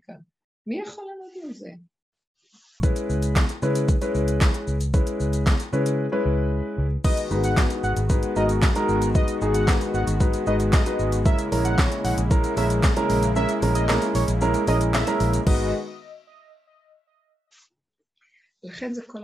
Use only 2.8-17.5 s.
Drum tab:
CC |----------------|----------------|x---------------|----------------|
HH |-x-x-x-x-x-x-x-x|-x-x-x-x--------|-x-x-x-x-x-x-x-x|-x-x-x-x-x-x-x-x|
SH |xxxxxxxxxxxxxxxx|xxxxxxxx--------|xxxxxxxxxxxxxxxx|xxxxxxxxxxxxxxxx|
CP |----x-------x---|----x-----------|----x-------x---|----x-------x---|
SD |----o-------o---|----o-----------|----o-------o---|----o-------o---|
BD |o---o---o---o---|o---o-----------|o---o---o---o---|o---o---o---o---|

CC |----------------|----------------|x---------------|
HH |-xox-xox-xox-xox|-xox-xox-xox-xox|----------------|
SH |xxxxxxxxxxxxxxxx|xxxxxxxxxxxxxxxx|----------------|
CP |----x-------x---|----x-------x---|----------------|
SD |----o-------o---|----o-------o---|----------------|
BD |o---o---o---o---|----------------|o---------------|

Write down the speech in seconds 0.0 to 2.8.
כאן? מי יכול לענות עם זה?